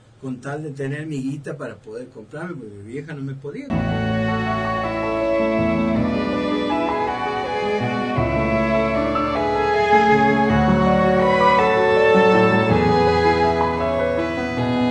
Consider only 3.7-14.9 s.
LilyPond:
<<
  \new Staff \with { instrumentName = "Violin" } { \time 6/8 \key a \major \tempo 4. = 54 fis''4. e''4. | d''4 e''16 gis''16 fis''8 gis''8 fis''8 | e''4 d''8 gis''4. | fis''4 b''8 a''4. |
gis''4. r4. | }
  \new Staff \with { instrumentName = "Violin" } { \time 6/8 \key a \major cis''2. | b'4. d''4. | cis''4. b'8 a'8 cis''8~ | cis''2. |
b'4. cis''8 b'8 gis'8 | }
  \new Staff \with { instrumentName = "Grand piano" } { \time 6/8 \key a \major a,,16 a16 cis''16 a'16 e''16 cis'''16 e''16 a'16 cis''16 a16 e,16 a16 | b,,16 gis16 b'16 gis'16 gis''16 b''16 gis''16 gis'16 b'16 gis16 b,16 gis16 | cis,16 a16 e''16 a'16 e''16 e'''16 e''16 a'16 e''16 a16 cis16 a16 | d,16 fis16 d''16 fis'16 fis''16 d'''16 fis''16 fis'16 d''16 fis16 a,16 fis16 |
e,16 b16 b'16 e'16 e''16 b''16 e''16 b'16 e'16 b16 b,16 b16 | }
  \new Staff \with { instrumentName = "Cello" } { \time 6/8 \key a \major fis'4. e'4. | d'4 e'16 gis'16 fis'8 gis'8 fis'8 | e'4 d'8 gis'4. | fis'4 b'8 a'4. |
gis'4. r4. | }
>>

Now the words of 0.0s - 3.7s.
con tal de tener mi guita para poder comprarme, porque mi vieja no me podía